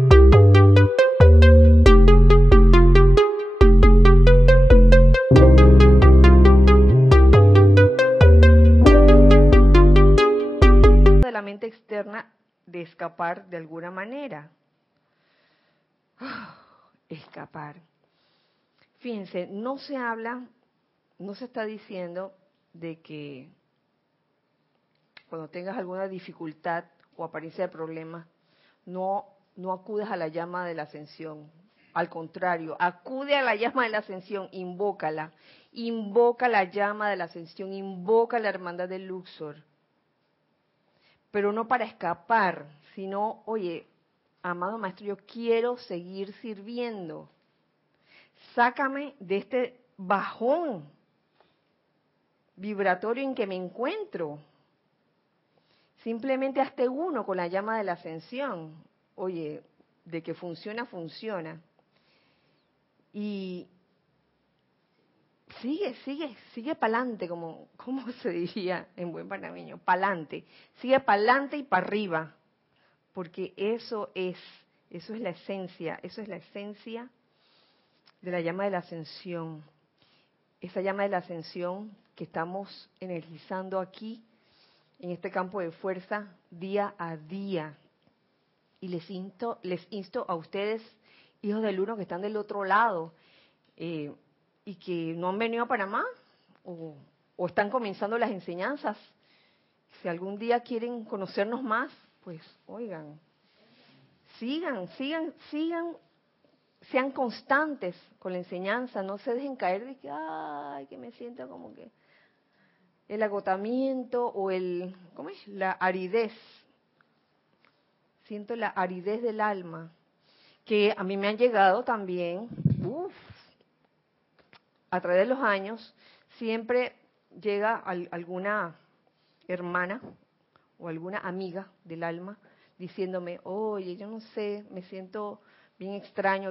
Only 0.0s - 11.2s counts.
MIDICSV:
0, 0, Header, 1, 4, 480
1, 0, Start_track
1, 0, Key_signature, -3, "minor"
1, 0, Tempo, 437956
1, 116, Time_signature, 4, 2, 24, 8
1, 12305, End_track
2, 0, Start_track
2, 0, Title_t, "Synth pluck"
2, 0, Program_c, 0, 84
2, 121, Note_on_c, 0, 67, 97
2, 313, Note_off_c, 0, 67, 0
2, 354, Note_on_c, 0, 68, 83
2, 549, Note_off_c, 0, 68, 0
2, 598, Note_on_c, 0, 67, 93
2, 791, Note_off_c, 0, 67, 0
2, 838, Note_on_c, 0, 71, 85
2, 1031, Note_off_c, 0, 71, 0
2, 1081, Note_on_c, 0, 72, 99
2, 1272, Note_off_c, 0, 72, 0
2, 1324, Note_on_c, 0, 71, 83
2, 1514, Note_off_c, 0, 71, 0
2, 1558, Note_on_c, 0, 72, 91
2, 2009, Note_off_c, 0, 72, 0
2, 2037, Note_on_c, 0, 67, 117
2, 2231, Note_off_c, 0, 67, 0
2, 2277, Note_on_c, 0, 68, 84
2, 2470, Note_off_c, 0, 68, 0
2, 2524, Note_on_c, 0, 68, 80
2, 2714, Note_off_c, 0, 68, 0
2, 2760, Note_on_c, 0, 67, 83
2, 2952, Note_off_c, 0, 67, 0
2, 2997, Note_on_c, 0, 65, 98
2, 3190, Note_off_c, 0, 65, 0
2, 3237, Note_on_c, 0, 67, 84
2, 3430, Note_off_c, 0, 67, 0
2, 3477, Note_on_c, 0, 68, 97
2, 3928, Note_off_c, 0, 68, 0
2, 3955, Note_on_c, 0, 67, 90
2, 4149, Note_off_c, 0, 67, 0
2, 4195, Note_on_c, 0, 68, 83
2, 4389, Note_off_c, 0, 68, 0
2, 4441, Note_on_c, 0, 67, 87
2, 4632, Note_off_c, 0, 67, 0
2, 4677, Note_on_c, 0, 71, 81
2, 4871, Note_off_c, 0, 71, 0
2, 4914, Note_on_c, 0, 72, 80
2, 5108, Note_off_c, 0, 72, 0
2, 5154, Note_on_c, 0, 71, 72
2, 5348, Note_off_c, 0, 71, 0
2, 5395, Note_on_c, 0, 72, 94
2, 5589, Note_off_c, 0, 72, 0
2, 5637, Note_on_c, 0, 72, 80
2, 5830, Note_off_c, 0, 72, 0
2, 5873, Note_on_c, 0, 67, 107
2, 6068, Note_off_c, 0, 67, 0
2, 6113, Note_on_c, 0, 68, 90
2, 6308, Note_off_c, 0, 68, 0
2, 6359, Note_on_c, 0, 68, 87
2, 6551, Note_off_c, 0, 68, 0
2, 6596, Note_on_c, 0, 67, 74
2, 6790, Note_off_c, 0, 67, 0
2, 6838, Note_on_c, 0, 65, 92
2, 7031, Note_off_c, 0, 65, 0
2, 7071, Note_on_c, 0, 67, 76
2, 7267, Note_off_c, 0, 67, 0
2, 7316, Note_on_c, 0, 68, 87
2, 7767, Note_off_c, 0, 68, 0
2, 7798, Note_on_c, 0, 67, 111
2, 7991, Note_off_c, 0, 67, 0
2, 8034, Note_on_c, 0, 68, 81
2, 8228, Note_off_c, 0, 68, 0
2, 8279, Note_on_c, 0, 67, 79
2, 8471, Note_off_c, 0, 67, 0
2, 8517, Note_on_c, 0, 71, 82
2, 8710, Note_off_c, 0, 71, 0
2, 8754, Note_on_c, 0, 72, 92
2, 8949, Note_off_c, 0, 72, 0
2, 8995, Note_on_c, 0, 71, 84
2, 9189, Note_off_c, 0, 71, 0
2, 9236, Note_on_c, 0, 72, 88
2, 9688, Note_off_c, 0, 72, 0
2, 9713, Note_on_c, 0, 67, 119
2, 9908, Note_off_c, 0, 67, 0
2, 9956, Note_on_c, 0, 68, 79
2, 10150, Note_off_c, 0, 68, 0
2, 10202, Note_on_c, 0, 68, 86
2, 10393, Note_off_c, 0, 68, 0
2, 10441, Note_on_c, 0, 67, 86
2, 10633, Note_off_c, 0, 67, 0
2, 10681, Note_on_c, 0, 65, 96
2, 10873, Note_off_c, 0, 65, 0
2, 10915, Note_on_c, 0, 67, 85
2, 11109, Note_off_c, 0, 67, 0
2, 11155, Note_on_c, 0, 68, 103
2, 11607, Note_off_c, 0, 68, 0
2, 11642, Note_on_c, 0, 67, 105
2, 11833, Note_off_c, 0, 67, 0
2, 11876, Note_on_c, 0, 68, 80
2, 12070, Note_off_c, 0, 68, 0
2, 12121, Note_on_c, 0, 67, 77
2, 12305, Note_off_c, 0, 67, 0
2, 12305, End_track
3, 0, Start_track
3, 0, Title_t, "Grand piano"
3, 0, Program_c, 1, 0
3, 5816, Note_on_c, 1, 48, 66
3, 5855, Note_on_c, 1, 51, 60
3, 5893, Note_on_c, 1, 63, 65
3, 5932, Note_on_c, 1, 72, 77
3, 6089, Control_c, 1, 64, 127
3, 9643, Note_off_c, 1, 48, 0
3, 9659, Note_on_c, 1, 59, 67
3, 9662, Note_off_c, 1, 51, 0
3, 9681, Note_off_c, 1, 63, 0
3, 9698, Note_on_c, 1, 62, 70
3, 9701, Note_off_c, 1, 72, 0
3, 9731, Control_c, 1, 64, 0
3, 9736, Note_on_c, 1, 71, 60
3, 9775, Note_on_c, 1, 74, 74
3, 9929, Control_c, 1, 64, 127
3, 12305, Note_off_c, 1, 59, 0
3, 12305, Note_off_c, 1, 62, 0
3, 12305, Note_off_c, 1, 71, 0
3, 12305, Note_off_c, 1, 74, 0
3, 12305, End_track
4, 0, Start_track
4, 0, Title_t, "808-style bass"
4, 0, Program_c, 2, 38
4, 116, Note_on_c, 2, 36, 115
4, 347, Note_off_c, 2, 36, 0
4, 357, Note_on_c, 2, 43, 104
4, 933, Note_off_c, 2, 43, 0
4, 1317, Note_on_c, 2, 39, 109
4, 2008, Note_off_c, 2, 39, 0
4, 2037, Note_on_c, 2, 29, 113
4, 2728, Note_off_c, 2, 29, 0
4, 2757, Note_on_c, 2, 29, 105
4, 3448, Note_off_c, 2, 29, 0
4, 3956, Note_on_c, 2, 29, 109
4, 4187, Note_off_c, 2, 29, 0
4, 4196, Note_on_c, 2, 29, 104
4, 5118, Note_off_c, 2, 29, 0
4, 5156, Note_on_c, 2, 29, 109
4, 5617, Note_off_c, 2, 29, 0
4, 5877, Note_on_c, 2, 36, 109
4, 6568, Note_off_c, 2, 36, 0
4, 6597, Note_on_c, 2, 36, 103
4, 7557, Note_on_c, 2, 48, 102
4, 7574, Note_off_c, 2, 36, 0
4, 7785, Note_off_c, 2, 48, 0
4, 7797, Note_on_c, 2, 36, 116
4, 8027, Note_off_c, 2, 36, 0
4, 8037, Note_on_c, 2, 43, 104
4, 8613, Note_off_c, 2, 43, 0
4, 8997, Note_on_c, 2, 39, 108
4, 9688, Note_off_c, 2, 39, 0
4, 9717, Note_on_c, 2, 31, 113
4, 10408, Note_off_c, 2, 31, 0
4, 10437, Note_on_c, 2, 31, 101
4, 11128, Note_off_c, 2, 31, 0
4, 11637, Note_on_c, 2, 31, 116
4, 11867, Note_off_c, 2, 31, 0
4, 11877, Note_on_c, 2, 31, 104
4, 12305, Note_off_c, 2, 31, 0
4, 12305, End_track
0, 0, End_of_file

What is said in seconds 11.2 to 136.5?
de la mente externa de escapar de alguna manera. escapar. Fíjense, no se habla, no se está diciendo de que cuando tengas alguna dificultad o apariencia de problema, no, no acudes a la llama de la ascensión, al contrario, acude a la llama de la ascensión, invócala, invoca la llama de la ascensión, invoca la hermandad del Luxor. Pero no para escapar, sino, oye, amado maestro, yo quiero seguir sirviendo. Sácame de este bajón vibratorio en que me encuentro. Simplemente hazte uno con la llama de la ascensión. Oye, de que funciona, funciona. Y sigue, sigue, sigue pa'lante, como, ¿cómo se diría en buen panameño? Pa'lante. Sigue pa'lante y para arriba. Porque eso es, eso es la esencia, eso es la esencia de la llama de la ascensión. Esa llama de la ascensión que estamos energizando aquí, en este campo de fuerza, día a día. Y les insto, les insto a ustedes hijos del uno que están del otro lado eh, y que no han venido a Panamá o, o están comenzando las enseñanzas. Si algún día quieren conocernos más, pues oigan, sigan, sigan, sigan, sean constantes con la enseñanza, no se dejen caer de que, ay, que me siento como que el agotamiento o el, ¿cómo es? La aridez. Siento la aridez del alma que a mí me han llegado también, a través de los años, siempre llega alguna hermana o alguna amiga del alma diciéndome, oye, yo no sé, me siento bien extraño,